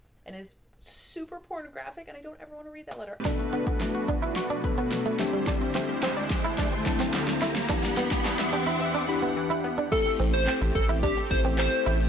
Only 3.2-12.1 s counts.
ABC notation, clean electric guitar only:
X:1
M:4/4
L:1/16
Q:1/4=108
K:Ador
V:1 name="Clean electric guitar"
D z B, z3 D E z D z B, z A, z G, | D z C z C z2 E D z2 C z2 E z | D z B, z3 D E z D z B, z E z D | A, z C z C z2 E D z2 C z2 E z |]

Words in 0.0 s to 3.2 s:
and is super pornographic and I don't ever want to read that letter.